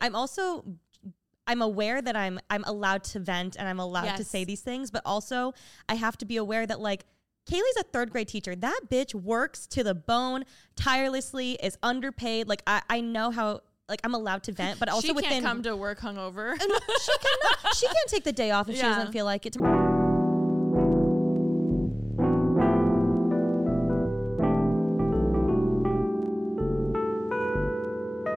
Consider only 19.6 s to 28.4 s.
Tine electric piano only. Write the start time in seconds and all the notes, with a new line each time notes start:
19.62 E3 G3 B3 D4
19.67 E4
19.74 F#4
20.73 E3 G3 B3
20.77 D4 E4
22.18 E3 B3 C4 D4
22.24 F#4
22.56 F3 A3 B3
22.60 E4 G4
23.31 B4 D5
23.66 E5
23.89 G4 B4
24.38 E3 A3 C4
24.42 D4 G4
24.99 E4 G4
25.12 A4
25.34 E4 G4
25.48 G3 A3 D4 F#4
25.85 G4
26.58 A4
26.95 A4
27.31 B4
28.26 D#5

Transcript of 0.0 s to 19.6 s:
I'm also I'm aware that I'm I'm allowed to vent and I'm allowed to say these things, but also I have to be aware that like Kaylee's a third grade teacher. That bitch works to the bone tirelessly, is underpaid. Like I, I know how like I'm allowed to vent, but also she within can't come to work hungover. she cannot she can't take the day off if she doesn't feel like it to